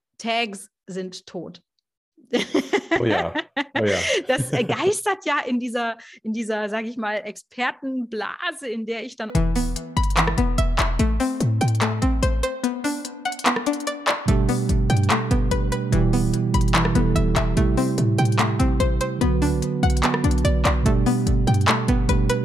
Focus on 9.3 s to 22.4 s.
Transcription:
9.35 808-style bass E1, synth pluck E3, closed hi-hat
9.56 808-style bass D1, synth pluck B3, open hi-hat
9.66 808-style bass E1
9.76 closed hi-hat
9.97 808-style bass G1, synth pluck B5, closed hi-hat
10.03 closed hi-hat
10.10 closed hi-hat
10.17 synth pluck E3, clap, closed hi-hat
10.27 cross-stick
10.38 808-style bass E1, synth pluck B3, closed hi-hat
10.58 808-style bass E1, synth pluck E5, closed hi-hat
10.79 808-style bass E1, synth pluck E5, clap, closed hi-hat
10.99 808-style bass A1, synth pluck A3, closed hi-hat
11.20 synth pluck C4, open hi-hat
11.40 808-style bass A2, closed hi-hat
11.61 808-style bass A2, synth pluck G5, closed hi-hat
11.68 closed hi-hat
11.75 closed hi-hat
11.81 synth pluck A3, clap, closed hi-hat
12.02 808-style bass A1, synth pluck C4, closed hi-hat
12.22 808-style bass A1, synth pluck C5, closed hi-hat
12.43 synth pluck C5, closed hi-hat
12.63 synth pluck B3, closed hi-hat
12.84 synth pluck D4, open hi-hat
13.05 closed hi-hat
13.25 synth pluck F#5, closed hi-hat
13.32 closed hi-hat
13.39 closed hi-hat
13.46 synth pluck B3, clap, closed hi-hat
13.56 cross-stick
13.66 synth pluck D4, closed hi-hat
13.73 closed hi-hat
13.80 closed hi-hat
13.87 synth pluck D5, closed hi-hat
14.07 synth pluck D5, clap, closed hi-hat
14.26 808-style bass G1, tine electric piano B2 G3 A3 D4, synth pluck A3, closed hi-hat
14.30 tine electric piano G4
14.49 synth pluck B3, open hi-hat
14.69 808-style bass G1, closed hi-hat
14.90 808-style bass G2, synth pluck G5, closed hi-hat
14.97 closed hi-hat
15.03 closed hi-hat
15.10 synth pluck A3, clap, closed hi-hat
15.31 808-style bass G1, synth pluck B3, closed hi-hat
15.50 808-style bass G1, tine electric piano B2 G3 A3 D4 G4, synth pluck B4, closed hi-hat
15.72 synth pluck B4, closed hi-hat
15.90 808-style bass E1, tine electric piano B2 E3 G3 E4, synth pluck E3, closed hi-hat
15.95 tine electric piano G4
16.13 808-style bass D1, synth pluck B3, open hi-hat
16.23 808-style bass E1
16.34 closed hi-hat
16.54 808-style bass G1, synth pluck B5, closed hi-hat
16.61 closed hi-hat
16.68 closed hi-hat
16.75 synth pluck E3, clap, closed hi-hat
16.85 cross-stick
16.94 808-style bass E1, tine electric piano B2 E3 G3 E4 A4, synth pluck B3, closed hi-hat
17.16 808-style bass E1, synth pluck E5, closed hi-hat
17.36 808-style bass E1, synth pluck E5, clap, closed hi-hat
17.55 808-style bass A1, tine electric piano C3 G3 A3 E4, synth pluck A3, closed hi-hat
17.59 tine electric piano G4
17.77 synth pluck C4, open hi-hat
17.98 808-style bass A2, closed hi-hat
18.18 808-style bass A2, synth pluck G5, closed hi-hat
18.25 closed hi-hat
18.32 closed hi-hat
18.39 synth pluck A3, clap, closed hi-hat
18.59 808-style bass A1, synth pluck C4, closed hi-hat
18.80 808-style bass A1, synth pluck C5, closed hi-hat
19.01 synth pluck C5, closed hi-hat
19.19 808-style bass B1, tine electric piano D3 F#3 B3 F#4, synth pluck B3, closed hi-hat
19.23 tine electric piano B4
19.42 808-style bass D2, synth pluck D4, open hi-hat
19.52 808-style bass B1
19.62 closed hi-hat
19.83 808-style bass B1, synth pluck F#5, closed hi-hat
19.90 closed hi-hat
19.97 closed hi-hat
20.03 synth pluck B3, clap, closed hi-hat
20.14 cross-stick
20.24 808-style bass B1, synth pluck D4, closed hi-hat
20.31 closed hi-hat
20.38 closed hi-hat
20.44 808-style bass B1, synth pluck D5, closed hi-hat
20.65 808-style bass B1, synth pluck D5, clap, closed hi-hat
20.83 808-style bass G1, tine electric piano B2 G3 A3 D4, synth pluck A3, closed hi-hat
20.88 tine electric piano G4
21.06 synth pluck B3, open hi-hat
21.27 808-style bass G1, closed hi-hat
21.47 808-style bass G2, synth pluck G5, closed hi-hat
21.54 closed hi-hat
21.61 closed hi-hat
21.68 synth pluck A3, clap, closed hi-hat
21.88 808-style bass G1, synth pluck B3, closed hi-hat
22.08 808-style bass G1, tine electric piano B2 G3 A3 D4 G4, synth pluck B4, closed hi-hat
22.30 synth pluck B4, closed hi-hat

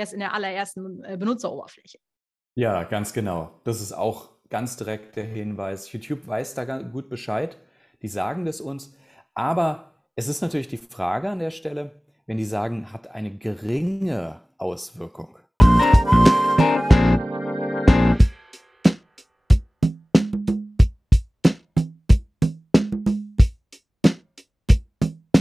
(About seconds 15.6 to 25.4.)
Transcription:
Already playing: tonewheel organ D3 A#3 C4
15.61 slap bass A#1, tonewheel organ G3, flute C6, muted clean electric guitar stroke, kick, closed hi-hat, muted conga
15.79 clean electric guitar C4 D4 A#4, flute A#5
15.93 muted clean electric guitar stroke, kick, closed hi-hat
16.06 flute C6
16.12 slap bass A#1, muted clean electric guitar stroke
16.25 snare, clap, closed hi-hat, high conga
16.44 muted clean electric guitar stroke
16.58 clean electric guitar C4 D4 A#4, flute G#5, closed hi-hat, low conga
16.77 muted clean electric guitar stroke
16.90 slap bass A#1, clean electric guitar C4 D4 G#4, kick, snare, crash
17.88 slap bass A#1, clean electric guitar C4 D4 G#4, kick, snare, crash
18.19 kick, closed hi-hat, muted conga
18.53 closed hi-hat
18.84 snare, closed hi-hat, high conga
19.18 closed hi-hat
19.50 kick, closed hi-hat, muted conga
19.83 closed hi-hat, muted conga, low conga
20.15 snare, closed hi-hat, high conga
20.33 high conga
20.47 closed hi-hat, high conga
20.79 kick, closed hi-hat, muted conga
21.12 kick, closed hi-hat
21.44 snare, closed hi-hat, high conga
21.77 closed hi-hat, low conga
22.09 kick, closed hi-hat, muted conga
22.42 closed hi-hat, muted conga, low conga
22.74 snare, closed hi-hat, high conga
22.92 high conga
23.06 closed hi-hat, high conga
23.38 kick, closed hi-hat, muted conga
23.73 closed hi-hat
24.04 snare, closed hi-hat, high conga
24.38 closed hi-hat
24.69 kick, closed hi-hat, muted conga
25.02 closed hi-hat, muted conga, low conga
25.34 snare, closed hi-hat, high conga

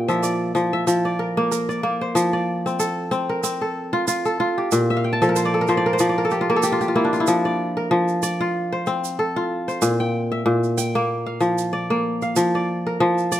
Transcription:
Already playing: kora A#2 C4 F4 G4 G5
0.08 kora F3 E5, shaker
0.23 kora D5, shaker
0.55 kora F3, shaker
0.73 kora E5
0.87 kora F3, shaker
1.05 kora D5
1.19 kora A#4
1.37 kora A#3
1.51 kora A#4, shaker
1.69 kora D5, shaker
1.83 kora A#3
2.01 kora C5
2.15 kora F3, shaker
2.33 kora D5
2.66 kora C4, shaker
2.79 kora A4, shaker
3.11 kora C4, shaker
3.29 kora A#4
3.43 kora C4, shaker
3.61 kora A4
3.93 kora F4
4.08 kora F4, shaker
4.25 kora A4, shaker
4.40 kora F4
4.58 kora G4
4.72 kora A#2, shaker
4.90 kora E5
4.97 kora F5
5.04 kora G5
5.13 kora A5
5.22 kora F3 A4, shaker
5.29 kora A#4
5.36 kora C5, shaker
5.45 kora D5
5.54 kora A4
5.61 kora A#4
5.67 kora F3 C5, shaker
5.77 kora D5
5.86 kora A#4
5.93 kora C5
5.99 kora F3 D5, shaker
6.09 kora D5
6.18 kora A#4
6.25 kora A4
6.30 kora G4, shaker
6.41 kora F4
6.50 kora A#3 A#4
6.56 kora A4
6.63 kora G4, shaker
6.72 kora F4
6.81 kora G4, shaker
6.88 kora F4
6.95 kora A#3 E4
7.05 kora D4
7.13 kora F4, shaker
7.20 kora E4
7.27 kora F3, shaker
7.45 kora D5
7.77 kora A#4
7.91 kora F3
8.08 shaker
8.23 kora D5, shaker
8.41 kora F4
8.72 kora C5
8.86 kora C4, shaker
9.04 shaker
9.19 kora A4
9.36 kora F4
9.68 kora C5, shaker
9.82 kora A#2, shaker
10.00 kora G5
10.32 kora E5
10.46 kora A#2
10.64 shaker
10.78 kora G5, shaker
10.95 kora A#3
11.26 kora F5
11.40 kora F3, shaker
11.58 shaker
11.73 kora D5
11.90 kora A#3
12.22 kora F5, shaker
12.36 kora F3, shaker
12.55 kora D5
12.87 kora A#4
13.00 kora F3
13.18 shaker
13.32 kora D5, shaker

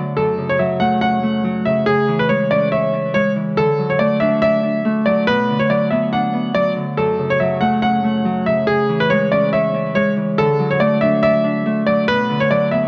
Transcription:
Already playing: harp D3 A3 B3 D4
0.17 harp F#2, grand piano A4
0.38 harp C#3
0.49 grand piano C#5
0.59 harp F#3, grand piano E5
0.80 harp A3, grand piano F#5
1.01 harp C#4, grand piano F#5
1.23 harp A3
1.44 harp F#3
1.65 harp C#3, grand piano E5
1.86 harp C#3, grand piano G#4
2.08 harp E3
2.19 grand piano B4
2.29 harp G#3, grand piano C#5
2.50 harp C#4, grand piano D5
2.72 harp C#5, grand piano E5
2.93 harp C#4
3.14 harp G#3, grand piano C#5
3.36 harp E3
3.57 harp D3, grand piano A4
3.78 harp F#3
3.90 grand piano C#5
3.99 harp A3, grand piano D5
4.20 harp D4, grand piano E5
4.42 harp D5, grand piano E5
4.63 harp D4
4.85 harp A3
5.06 harp F#3, grand piano D5
5.27 harp B2, grand piano B4
5.48 harp D3
5.59 grand piano C#5
5.70 harp F#3, grand piano D5
5.90 harp B3, grand piano E5
6.13 harp D4, grand piano F#5
6.33 harp B3
6.54 harp F#3, grand piano D5
6.76 harp D3
6.97 harp F#2, grand piano A4
7.19 harp C#3
7.30 grand piano C#5
7.40 harp F#3, grand piano E5
7.61 harp A3, grand piano F#5
7.82 harp C#4, grand piano F#5
8.04 harp A3
8.25 harp F#3
8.46 harp C#3, grand piano E5
8.67 harp C#3, grand piano G#4
8.89 harp E3
9.00 grand piano B4
9.10 harp G#3, grand piano C#5
9.31 harp C#4, grand piano D5
9.53 harp C#5, grand piano E5
9.74 harp C#4
9.95 harp G#3, grand piano C#5
10.17 harp E3
10.38 harp D3, grand piano A4
10.59 harp F#3
10.71 grand piano C#5
10.80 harp A3, grand piano D5
11.01 harp D4, grand piano E5
11.23 harp D5, grand piano E5
11.44 harp D4
11.66 harp A3
11.87 harp F#3, grand piano D5
12.08 harp B2, grand piano B4
12.29 harp D3
12.40 grand piano C#5
12.51 harp F#3, grand piano D5
12.71 harp B3, grand piano E5

